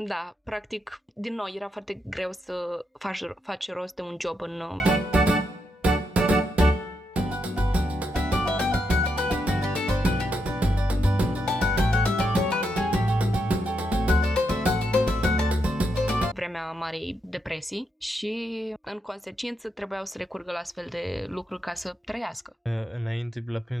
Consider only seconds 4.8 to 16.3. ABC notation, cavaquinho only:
X:1
M:4/4
L:1/16
Q:1/4=104
K:G
V:1 name="Cavaquinho"
[FAd] z [FAd] [FAd] z3 [FAd] z [FAd] [FAd] z [FAd] z3 | [DGBf] [GBf] z [GBf] [DGBf]3 [GBf] [DGBf] [GBf] z [GBf]2 [GBf] [DGBf] [GBf] | [EGBd] [GBd] z [GBd] [EGBd]3 [GBd] [EGBd] [GBd] z [GBd]2 [GBd] [EGBd] [GBd] | [EA^cg] [Acg] z [Acg] [EAcg]3 [Acg] [EAcg] [Acg] z [Acg]2 [Acg] [EAcg] [Acg] |
[FAcd] [Acd] z [Acd] [FAcd]3 [Acd] [FAcd] [Acd] z [Acd]2 [Acd] [FAcd] [Acd] |]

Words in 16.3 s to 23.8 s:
vremea Marei Depresii și, în consecință, trebuiau să recurgă la astfel de lucruri ca să trăiască. Uh, înainte, la,